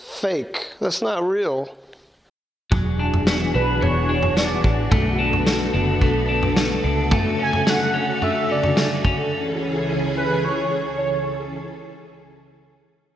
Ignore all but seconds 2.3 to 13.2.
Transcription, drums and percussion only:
2.72 kick, floor tom
3.14 floor tom
3.27 snare
3.82 floor tom
4.23 floor tom
4.37 snare
4.64 kick
4.92 kick, floor tom
5.33 floor tom
5.47 snare
6.01 kick, floor tom
6.43 floor tom
6.57 snare
7.11 kick, floor tom
7.53 floor tom
7.67 snare
8.22 floor tom
8.63 floor tom
8.77 snare
9.05 kick, floor tom

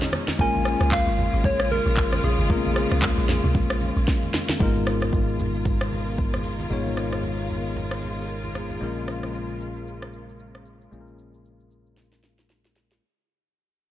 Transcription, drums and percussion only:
0.01 snare, high conga, shaker
0.12 cross-stick, high conga, shaker
0.28 snare, high conga, shaker
0.39 kick, shaker
0.54 high conga, shaker
0.65 cross-stick, shaker
0.81 cross-stick, high conga, shaker
0.92 kick, clap, low conga, shaker
1.07 shaker
1.18 high conga, low conga, shaker
1.33 shaker
1.44 kick, low conga, shaker
1.60 cross-stick, shaker
1.70 high conga, shaker
1.86 shaker
1.97 kick, clap, shaker
2.12 cross-stick, high conga, shaker
2.23 high conga, shaker
2.39 high conga, shaker
2.50 kick, shaker
2.65 high conga, shaker
2.76 cross-stick, shaker
2.91 cross-stick, high conga, shaker
3.02 kick, clap, low conga, shaker
3.17 shaker
3.29 snare, high conga, low conga, shaker
3.44 mid tom, shaker
3.55 kick, low conga, shaker
3.70 cross-stick, shaker
3.81 high conga, shaker
3.97 shaker
4.07 kick, snare, shaker
4.22 high conga, shaker
4.34 snare, high conga, shaker
4.49 snare, high conga, shaker
4.60 kick, low conga, shaker
4.75 high conga, shaker
4.87 cross-stick, shaker
5.02 cross-stick, high conga, shaker
5.12 kick, low conga, shaker
5.28 shaker
5.39 high conga, low conga, shaker
5.55 shaker
5.65 kick, low conga, shaker
5.81 cross-stick, shaker
5.92 high conga, shaker
6.07 shaker
6.18 kick, shaker
6.33 cross-stick, high conga, shaker
6.44 high conga, shaker
6.60 high conga, shaker
6.71 low conga, shaker
6.86 high conga, shaker
6.97 cross-stick, shaker
7.12 cross-stick, high conga, shaker
7.23 low conga, shaker
7.38 shaker
7.50 high conga, low conga, shaker
7.65 shaker
7.76 low conga, shaker
7.91 cross-stick, shaker
8.02 high conga, shaker
8.18 shaker
8.29 shaker
8.44 high conga, shaker
8.54 cross-stick, high conga, shaker
8.70 high conga, shaker
8.82 shaker
8.97 shaker
9.08 cross-stick, shaker
9.23 cross-stick, shaker
9.35 shaker
9.49 shaker
9.61 shaker
9.76 shaker
9.87 shaker
10.02 cross-stick, shaker
10.13 shaker
10.29 shaker
10.39 shaker
10.54 cross-stick, shaker
10.65 shaker
10.81 shaker
10.92 shaker
11.07 shaker
11.18 shaker
11.34 shaker
11.45 shaker
11.60 shaker
11.71 shaker
11.86 shaker
11.97 snare, shaker
12.13 snare, shaker
12.23 snare, shaker
12.39 snare, shaker
12.50 snare, shaker
12.65 snare, shaker
12.76 snare, shaker
12.92 snare, shaker

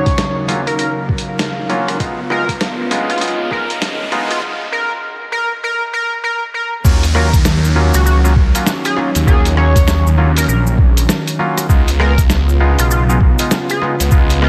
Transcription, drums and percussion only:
0.06 kick, snare, closed hi-hat
0.18 snare, closed hi-hat
0.49 closed hi-hat
0.67 closed hi-hat
0.79 closed hi-hat
1.09 kick
1.18 closed hi-hat
1.39 snare, closed hi-hat
1.70 closed hi-hat
1.88 cross-stick, closed hi-hat
2.00 kick, closed hi-hat
2.30 cross-stick
2.49 kick, closed hi-hat
2.61 snare, closed hi-hat
2.91 closed hi-hat
3.10 closed hi-hat
3.18 closed hi-hat
3.21 closed hi-hat
3.28 closed hi-hat
3.51 kick
3.70 closed hi-hat
3.82 snare, closed hi-hat
4.12 cross-stick, closed hi-hat
4.31 closed hi-hat
6.85 kick, crash, cabasa
7.03 closed hi-hat, cabasa
7.15 cross-stick
7.33 kick, closed hi-hat, cabasa
7.45 snare, cabasa
7.65 cabasa
7.94 closed hi-hat, cabasa
8.06 cabasa
8.25 cabasa
8.36 kick
8.55 closed hi-hat, cabasa
8.66 snare, cabasa
8.85 closed hi-hat, cabasa
8.97 cross-stick
9.15 closed hi-hat, cabasa
9.27 kick, cabasa
9.45 closed hi-hat, cabasa
9.57 cross-stick
9.76 kick, snare, closed hi-hat, cabasa
9.88 snare, cabasa
10.07 cabasa
10.37 closed hi-hat
10.38 closed hi-hat, cabasa
10.42 closed hi-hat
10.44 closed hi-hat
10.46 closed hi-hat, cabasa
10.67 cabasa
10.78 kick
10.97 closed hi-hat, cabasa
11.09 snare, cabasa
11.27 closed hi-hat, cabasa
11.58 cross-stick, closed hi-hat, cabasa
11.69 kick, cabasa
11.88 closed hi-hat, cabasa
12.00 cross-stick
12.18 kick, closed hi-hat, cabasa
12.30 snare, cabasa
12.49 cabasa
12.79 closed hi-hat, cabasa
12.91 cabasa
13.10 cabasa
13.21 kick
13.39 closed hi-hat, cabasa
13.51 snare, cabasa
13.70 closed hi-hat, cabasa
13.82 cross-stick
14.00 closed hi-hat, cabasa
14.11 kick, cabasa
14.30 closed hi-hat, cabasa
14.42 cross-stick

